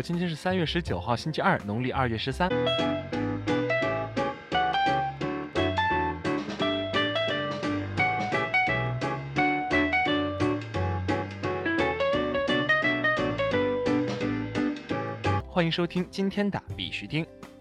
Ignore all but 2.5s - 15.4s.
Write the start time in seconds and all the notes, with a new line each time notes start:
Already playing: E1 E3 B3 D4 G#4 B4
2.66 E5
2.78 F#1 E3 B3 D4 G#4, hi-hat pedal, ride
3.12 G#1 E3 B3 D4 G#4, ride
3.47 B1 E3 B3 D4 G#4 B4, hi-hat pedal, ride
3.69 E5, ride
3.81 A1 C#3 E3 A3 C#4 G4, ride
4.16 E2 C#3 E3 A3 C#4 G4, hi-hat pedal, ride
4.39 muted upright bass stroke
4.52 D2 C#3 E3 A3 C#4 G4 F#5, ride
4.73 G5, ride
4.86 C#2 C#3 E3 A3 C#4 G4, hi-hat pedal, ride
5.21 D2 D3 F#3 A3 E4 F#4, ride
5.55 F#2 D3 F#3 A3 E4 F#4 E5, hi-hat pedal, ride
5.77 A5, ride
5.90 E2 D3 F#3 A3 E4 F#4
6.24 D2 D3 F#3 A3 E4 F#4, hi-hat pedal, ride
6.37 snare
6.48 snare
6.59 G1 G3 A3 D4 G4 E5, ride
6.93 A1 G3 A3 D4 G4 D5, hi-hat pedal, ride
7.15 E5, ride
7.28 F#1 G3 A3 D4 G4 D5, ride
7.50 snare
7.62 G1 G3 A3 D4 G4, hi-hat pedal, ride
7.97 A1 C#3 E3 A3 C#4 G4 F#5, ride
8.19 snare
8.32 A#1 C#3 E3 A3 C#4 G4 E5, hi-hat pedal, ride
8.54 F#5, ride
8.66 B1 C#3 E3 A3 C#4 G4 E5, ride
9.01 C#2 C#3 E3 A3 C#4 G4, hi-hat pedal, ride
9.36 D2 D3 F#3 A3 D4 F#4 F#5, ride
9.70 E2 D3 F#3 A3 D4 F#4 E5, hi-hat pedal, ride
9.92 F#5, ride
10.05 F#2 D3 F#3 A3 D4 F#4 D5, ride
10.40 A2 D3 F#3 A3 D4 F#4, hi-hat pedal, ride
10.61 ride
10.74 F#2 C#3 E3 A3 C#4 F#4, ride
11.08 G2 C#3 E3 A3 C#4 F#4, hi-hat pedal, ride
11.31 ride
11.43 F#2 C#3 E3 A3 C#4 F#4, ride
11.66 E4
11.78 E2 C#3 E3 A3 C#4 F#4 A4, hi-hat pedal, ride
12.00 C#5, ride
12.13 D2 B2 F#3 A3 D4 F#4 D5, ride
12.34 C#5, kick
12.47 C#2 B2 F#3 A3 D4 F#4 D5, hi-hat pedal, ride
12.69 D#5, ride
12.82 B1 B2 F#3 A3 D4 F#4 E5, ride
13.04 D#5
13.17 A1 B2 F#3 A3 D4 F#4 D5, hi-hat pedal, ride
13.38 C#5, ride
13.51 G1 G3 B3 D4 A4 B4, ride
13.86 B1 G3 B3 D4 A4, hi-hat pedal, ride
14.08 snare, ride
14.20 A1 G3 B3 D4 A4, ride
14.55 D2 G3 B3 D4 A4, hi-hat pedal, ride
14.76 ride
14.89 A2 C#3 E3 A3 C#4 G4, ride
15.24 G2 C#3 E3 A3 C#4 G4, hi-hat pedal, ride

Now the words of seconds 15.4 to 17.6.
欢迎收听今天的必须听。